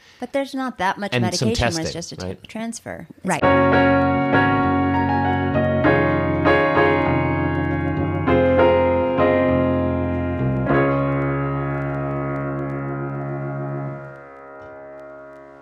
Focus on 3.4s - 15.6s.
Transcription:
3.40 4.13 F#1 medium
3.40 5.83 C#3 medium
3.40 5.81 A#3 medium
3.40 3.64 C#4 medium
3.40 5.81 F#4 medium
3.40 3.65 F#4 medium
3.40 3.65 A#4 medium
3.40 3.65 C#5 medium
3.72 4.18 C#4 medium
3.72 4.18 F#4 medium
3.72 4.18 A#4 medium
3.72 4.18 C#5 medium
4.33 4.61 G#1 medium
4.33 5.24 C#4 medium
4.33 5.24 F#4 medium
4.33 5.25 A#4 medium
4.33 5.25 C#5 medium
4.63 5.50 F#1 medium
4.94 5.08 A#5 medium
5.09 5.23 G#5 medium
5.25 5.52 F#5 medium
5.54 5.82 F#1 medium
5.54 5.82 D#5 medium
5.84 6.56 F1 medium
5.84 8.25 D#3 medium
5.84 8.25 C#4 soft
5.84 6.30 D#4 medium
5.84 6.30 F4 medium
5.84 10.66 F4 medium
5.84 6.30 G#4 medium
5.84 6.31 C#5 medium
6.45 6.68 D#4 medium
6.45 6.68 F4 medium
6.45 6.68 G#4 medium
6.45 6.69 C#5 medium
6.75 7.03 F#1 medium
6.75 7.67 D#4 medium
6.75 7.67 F4 medium
6.75 7.68 G#4 medium
6.75 7.68 C#5 medium
7.05 7.92 F1 medium
7.97 8.25 F#1 medium
8.27 8.99 F1 medium
8.27 10.68 C3 medium
8.27 10.68 G#3 soft
8.27 8.50 C4 medium
8.27 8.50 F4 medium
8.27 8.50 G#4 medium
8.27 8.50 C5 medium
8.57 9.03 C4 medium
8.57 9.03 F4 medium
8.57 9.04 G#4 medium
8.57 9.04 A#4 medium
9.18 9.46 F#1 medium
9.18 10.09 C4 medium
9.18 10.10 F4 medium
9.18 10.10 G#4 medium
9.18 10.10 D#5 medium
9.48 10.35 F1 medium
10.39 10.67 C2 medium
10.66 14.58 C#2 medium
10.66 14.56 C#4 medium
10.66 14.58 F4 soft
10.70 13.88 C#3 soft
10.70 13.89 G#3 soft
10.70 13.89 F4 medium
10.70 14.59 G#4 soft
10.70 14.60 C#5 medium

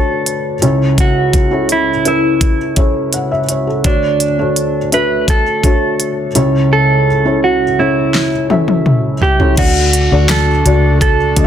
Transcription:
0.00 0.58 D2 soft
0.00 0.58 D3 soft
0.00 0.65 D4 medium
0.00 0.64 F#4 medium
0.00 0.62 A4 medium
0.00 1.00 A4 medium
0.00 0.65 B4 medium
0.00 0.62 C#5 medium
0.26 closed hi-hat medium
0.62 3.45 C#2 medium
0.62 3.45 C#3 medium
0.62 1.34 C#4 medium
0.62 1.34 E4 medium
0.62 1.34 A4 medium
0.62 1.34 C#5 medium
0.62 closed hi-hat medium
0.98 1.72 F#4 medium
0.98 kick medium
0.98 closed hi-hat medium
1.33 kick medium
1.33 closed hi-hat medium
1.51 1.89 C#4 medium
1.51 1.89 E4 medium
1.51 1.89 A4 medium
1.51 1.90 C#5 medium
1.69 2.07 E4 medium
1.69 closed hi-hat medium
2.05 2.56 C#4 medium
2.05 2.56 E4 medium
2.05 2.74 E4 medium
2.05 2.56 A4 medium
2.05 2.56 B4 medium
2.05 closed hi-hat medium
2.41 kick medium
2.41 closed hi-hat medium
2.76 3.40 C#4 medium
2.76 3.40 E4 medium
2.76 3.13 A4 medium
2.76 3.13 C#5 medium
2.76 kick medium
2.76 closed hi-hat medium
3.13 3.30 F#5 medium
3.13 closed hi-hat medium
3.32 3.48 E5 medium
3.49 3.66 C#5 medium
3.49 closed hi-hat medium
3.67 3.83 A4 medium
3.84 6.31 D2 soft
3.84 6.31 D3 soft
3.84 4.22 D4 medium
3.84 4.89 D4 medium
3.84 4.22 F#4 medium
3.84 4.22 A4 soft
3.84 4.23 C#5 medium
3.84 kick medium
3.84 closed hi-hat medium
4.20 closed hi-hat medium
4.39 4.76 D4 medium
4.39 4.77 F#4 medium
4.39 4.77 A4 medium
4.39 4.77 C#5 medium
4.56 closed hi-hat medium
4.92 5.43 D4 medium
4.92 5.43 F#4 medium
4.92 5.43 A4 medium
4.92 5.26 B4 medium
4.92 5.43 E5 medium
4.92 closed hi-hat medium
5.28 6.71 A4 medium
5.28 kick medium
5.28 closed hi-hat medium
5.64 6.27 D4 medium
5.64 6.27 F#4 medium
5.64 6.27 A4 medium
5.64 6.27 C#5 medium
5.64 kick medium
5.64 closed hi-hat medium
6.00 closed hi-hat medium
6.35 9.18 C#2 medium
6.35 9.18 C#3 medium
6.35 7.07 C#4 medium
6.35 7.07 E4 medium
6.35 7.07 A4 medium
6.35 7.07 C#5 medium
6.35 closed hi-hat medium
6.73 7.40 A4 medium
7.25 7.63 C#4 medium
7.25 7.63 E4 medium
7.25 7.63 A4 medium
7.25 7.63 C#5 medium
7.44 7.80 F#4 medium
7.79 8.29 C#4 medium
7.79 8.29 E4 soft
7.79 8.47 E4 medium
7.79 8.29 A4 medium
7.79 8.30 C#5 medium
8.14 snare soft
8.50 9.13 C#4 medium
8.50 9.13 E4 medium
8.50 9.14 A4 medium
8.50 9.14 E5 medium
8.50 high tom medium
8.68 high tom medium
8.86 mid tom medium
9.22 9.58 G4 medium
9.22 floor tom medium
9.39 9.52 C#4 medium
9.39 9.52 E4 medium
9.39 9.52 A4 medium
9.39 9.53 C#5 medium
9.39 floor tom medium
9.57 10.08 D2 loud
9.57 10.61 D3 medium
9.57 11.47 A3 medium
9.57 9.95 D4 medium
9.57 11.47 D4 medium
9.57 9.96 F#4 medium
9.57 11.47 F#4 medium
9.57 10.30 F#4 medium
9.57 9.96 A4 medium
9.57 9.96 D5 medium
9.57 kick loud
9.57 closed hi-hat medium
9.57 crash medium
9.93 closed hi-hat medium
10.12 10.62 D2 medium
10.12 10.49 D4 medium
10.12 10.50 F#4 medium
10.12 10.50 A4 medium
10.12 10.50 D5 medium
10.29 10.98 A4 medium
10.29 snare loud
10.29 clap medium
10.29 closed hi-hat medium
10.65 11.33 C#2 medium
10.65 11.16 D4 medium
10.65 11.16 F#4 medium
10.65 11.16 A4 medium
10.65 11.16 D5 medium
10.65 closed hi-hat medium
11.01 11.47 A4 medium
11.01 kick medium
11.01 closed hi-hat medium
11.36 11.47 D2 medium
11.36 11.47 D4 medium
11.36 11.47 F#4 medium
11.36 11.47 A4 medium
11.36 11.44 D#5 medium
11.36 kick medium
11.36 closed hi-hat medium

